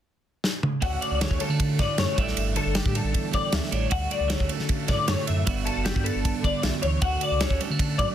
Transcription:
0.44 snare
0.63 mid tom
0.82 clean electric guitar D2 D3 A3 C#4 F#4 F#5, sub bass D2, kick, ride
1.01 clean electric guitar D5, ride
1.11 sub bass C#2
1.21 clean electric guitar D3 C#4 C#5, snare, ride
1.31 sub bass D2, kick
1.40 clean electric guitar G3 A4, ride
1.49 sub bass D3, clean electric guitar A3
1.60 kick, ride
1.79 sub bass F#2, clean electric guitar A2 C#4 D5, kick, snare, ride
1.98 sub bass F#2, clean electric guitar A3 C#5, snare, ride
2.15 sub bass A1, clean electric guitar A2 D3 G3 A3 D4 E5, kick, ride
2.28 snare
2.37 sub bass G1, ride
2.55 clean electric guitar D3 A3 A4, ride
2.66 sub bass G1
2.75 clean electric guitar G3 G4, snare, ride
2.86 sub bass A2, kick
2.95 clean electric guitar A4, ride
3.04 sub bass A1
3.12 clean electric guitar E2 A3, kick, ride
3.32 sub bass A1, clean electric guitar G3 D5, kick, ride
3.52 sub bass D2, clean electric guitar E5, snare, ride
3.63 snare
3.71 sub bass A1, clean electric guitar A2 D4 C#5, ride
3.89 clean electric guitar D2 F#4 F#5, sub bass D2, kick, ride
4.11 clean electric guitar D5, ride
4.20 sub bass C#2
4.28 clean electric guitar D3 C#4 C#5, snare, ride
4.40 sub bass D2, kick
4.48 clean electric guitar A3 A4, ride
4.59 sub bass D3, snare
4.69 kick, ride
4.87 sub bass F#2, clean electric guitar A2 C#4 D5, kick, snare, ride
5.08 sub bass F#2, clean electric guitar A3 C#5, snare, ride
5.27 sub bass F#2, clean electric guitar E5, ride
5.45 sub bass G1, clean electric guitar G2 D3 B3 D4, kick, ride
5.49 clean electric guitar F#4
5.65 clean electric guitar A4, ride
5.77 sub bass F#1
5.84 clean electric guitar D3 D4 G4, snare, ride
5.96 sub bass G2, kick
6.04 clean electric guitar B3 A4, ride
6.15 sub bass G1
6.25 kick, ride
6.43 sub bass G1, clean electric guitar D3 D4 D5, kick, ride
6.63 sub bass B1, clean electric guitar F#2 E5, snare, ride
6.82 sub bass D2, clean electric guitar E2 C#5, ride
7.02 clean electric guitar D2 F#4 F#5, sub bass D2, kick, ride
7.21 clean electric guitar D5, ride
7.31 sub bass C#2
7.40 clean electric guitar D3 C#4 C#5, snare, ride
7.50 sub bass D2, kick
7.60 clean electric guitar G3 A4, ride
7.70 sub bass D3, clean electric guitar A3
7.79 kick, ride
7.98 sub bass F#2, clean electric guitar F#2 D5, kick, ride

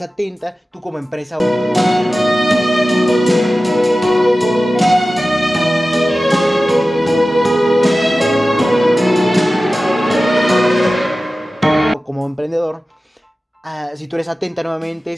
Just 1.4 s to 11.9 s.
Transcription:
Already playing: fingered electric bass B1, upright piano B2 F#3 D#4 F#4 A4, steel-string acoustic guitar B2 B3 D#4 A4, tonewheel organ D#3 F#3 A3 B3 F#4, violin section B4
1.75 upright piano F#3, steel-string acoustic guitar B3, violin section F#5, snare, closed hi-hat
2.12 fingered electric bass A1, upright piano F#4, violin section D#5, closed hi-hat
2.51 fingered electric bass B1, steel-string acoustic guitar B2 A4, upright piano B2, tonewheel organ F#3, kick, closed hi-hat
2.89 upright piano F#3, steel-string acoustic guitar D#4, closed hi-hat
3.08 fingered electric bass B1, violin section B4, closed hi-hat
3.26 upright piano A3, steel-string acoustic guitar B3, snare, closed hi-hat
3.65 fingered electric bass B1, upright piano D#4, steel-string acoustic guitar A4, violin section B4, closed hi-hat
3.84 closed hi-hat
4.02 steel-string acoustic guitar D#4, upright piano F#4, kick, closed hi-hat
4.41 fingered electric bass B1, upright piano A3, closed hi-hat
4.79 upright piano F#3, steel-string acoustic guitar B3, violin section F#5, snare, closed hi-hat
5.16 fingered electric bass D#2, upright piano D#4, violin section D#5, closed hi-hat
5.53 fingered electric bass E2, tonewheel organ C#3 E3 G#3 E4, steel-string acoustic guitar E3 B4, upright piano E3, kick, closed hi-hat, riser
5.93 upright piano B3, steel-string acoustic guitar G#4, closed hi-hat
6.12 fingered electric bass E2, violin section C#5
6.31 steel-string acoustic guitar C#4, upright piano G#4, snare, closed hi-hat
6.68 fingered electric bass E2, upright piano B3, steel-string acoustic guitar B4, violin section B4, kick, closed hi-hat
7.06 upright piano E3, steel-string acoustic guitar G#4, kick, closed hi-hat
7.45 fingered electric bass E2, upright piano G#4, kick, closed hi-hat
7.82 upright piano B3, steel-string acoustic guitar C#4, violin section E5, snare, closed hi-hat
8.21 fingered electric bass A1, upright piano G#4, violin section C#5, closed hi-hat
8.59 fingered electric bass B1, upright piano B2, steel-string acoustic guitar B2 A4, tonewheel organ D#3 F#3 A3 B3 F#4, violin section B4, kick, closed hi-hat
8.97 upright piano F#3, steel-string acoustic guitar D#4, violin section A4, closed hi-hat
9.16 fingered electric bass B1, closed hi-hat
9.34 steel-string acoustic guitar B3, upright piano D#4, snare, closed hi-hat
9.73 fingered electric bass B1, upright piano F#4, steel-string acoustic guitar A4, violin section C#5, closed hi-hat
10.10 steel-string acoustic guitar D#4, upright piano D#4, violin section D#5, kick, closed hi-hat
10.49 fingered electric bass B1, upright piano F#4, closed hi-hat
10.87 kick, crash
11.62 fingered electric bass D#2, steel-string acoustic guitar D#3, upright piano D#3, tonewheel organ A4 D#5 F#5 C#6, kick, crash
11.83 upright piano A3

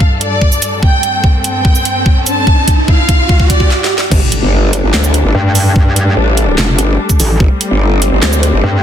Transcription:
Already playing: string section G2 G3 D4 A4, violin section F5, riser
0.00 kick
0.21 violin section D5, closed hi-hat
0.42 kick
0.52 shaker
0.62 closed hi-hat, shaker
0.83 string section C4, violin section G5, kick
1.03 closed hi-hat
1.24 kick
1.44 violin section G5, closed hi-hat
1.65 kick
1.75 shaker
1.85 closed hi-hat
2.06 kick
2.26 violin section A5, closed hi-hat, shaker
2.47 kick
2.68 kick, closed hi-hat
2.88 violin section F5, kick
3.09 kick, closed hi-hat
3.29 kick
3.40 kick
3.50 violin section D5, kick, closed hi-hat
3.60 kick
3.70 snare
3.84 snare
3.98 snare
4.11 wobble bass G1, string section G3 A3 D4, kick, crash, impact
4.32 closed hi-hat
4.42 wobble bass G1
4.73 closed hi-hat
4.83 wobble bass G1
4.94 wobble bass D2, snare, clap
5.04 shaker
5.14 closed hi-hat
5.25 wobble bass G1
5.35 wobble bass G2
5.55 open hi-hat, shaker
5.76 kick
5.96 closed hi-hat
6.17 wobble bass A1
6.37 closed hi-hat
6.58 wobble bass F1, snare, clap
6.79 wobble bass G1, closed hi-hat
7.09 kick, shaker
7.20 wobble bass A1, open hi-hat, shaker
7.40 wobble bass G1, string section C4, kick
7.61 closed hi-hat
7.71 wobble bass G1
8.02 closed hi-hat
8.12 wobble bass G1
8.22 wobble bass D2, snare, clap
8.33 shaker
8.43 closed hi-hat
8.53 wobble bass G1
8.64 wobble bass G2

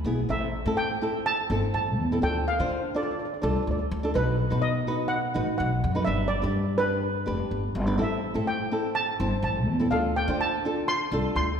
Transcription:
0.05 upright bass B1, nylon-string guitar B3 E4 G#4
0.29 upright bass A1, nylon-string guitar C4 E4 A4, steel pan E5
0.66 upright bass A2, nylon-string guitar C4 E4 A4
0.77 steel pan G5
1.01 nylon-string guitar C4 E4 A4
1.26 steel pan A5
1.50 upright bass G1, nylon-string guitar C4 E4 A4
1.74 upright bass A1, steel pan A5
1.98 upright bass E2
2.12 nylon-string guitar C4 E4 A4
2.22 upright bass D2, nylon-string guitar D4 F4 A4, steel pan G5
2.48 steel pan F5
2.59 upright bass D3, nylon-string guitar D4 F4 C5
2.95 nylon-string guitar D4 F4 A4, steel pan D5
3.03 steel pan D5
3.11 steel pan D5
3.19 steel pan D5
3.25 steel pan D5
3.34 steel pan D5
3.42 upright bass C2, nylon-string guitar D4 F4 A4, steel pan D5
3.48 steel pan D5
3.56 steel pan D5
3.63 steel pan D5
3.67 upright bass D2, steel pan D5
3.79 steel pan D5
3.91 upright bass D2
4.03 nylon-string guitar D4 F4 A4
4.14 upright bass B1, nylon-string guitar D#4 F#4 B4, steel pan B4
4.50 upright bass B2, nylon-string guitar D#4 F#4 B4
4.62 steel pan D#5
4.87 nylon-string guitar D#4 F#4 B4
5.08 steel pan F#5
5.34 upright bass A1, nylon-string guitar D#4 F#4 B4
5.58 upright bass B1, steel pan F#5
5.84 upright bass F#2
5.95 nylon-string guitar D#4 F#4 B4
6.05 upright bass G1, nylon-string guitar D4 G4 B4, steel pan E5
6.28 steel pan D5
6.42 upright bass G2, nylon-string guitar D4 G4 B4
6.78 nylon-string guitar D4 G4 B4, steel pan B4
7.26 upright bass F1, nylon-string guitar D4 G4 B4
7.51 upright bass G1
7.75 upright bass G1
7.87 nylon-string guitar D4 G4 B4
7.98 upright bass A1, nylon-string guitar C4 E4 A4
8.02 steel pan E5
8.34 upright bass A2, nylon-string guitar C4 E4 A4
8.47 steel pan G5
8.71 nylon-string guitar C4 E4 A4
8.95 steel pan A5
9.20 upright bass G1, nylon-string guitar C4 E4 C5
9.42 upright bass A1, steel pan A5
9.67 upright bass E2
9.79 nylon-string guitar C4 E4 A4
9.91 upright bass D2, nylon-string guitar D4 F4 A4, steel pan F5
10.16 steel pan G5
10.28 upright bass D3, nylon-string guitar D4 F4 C5
10.41 steel pan A5
10.65 nylon-string guitar D4 F4 A4
10.88 steel pan C6
11.12 upright bass C2, nylon-string guitar D4 F4 A4
11.36 upright bass D2, steel pan C6

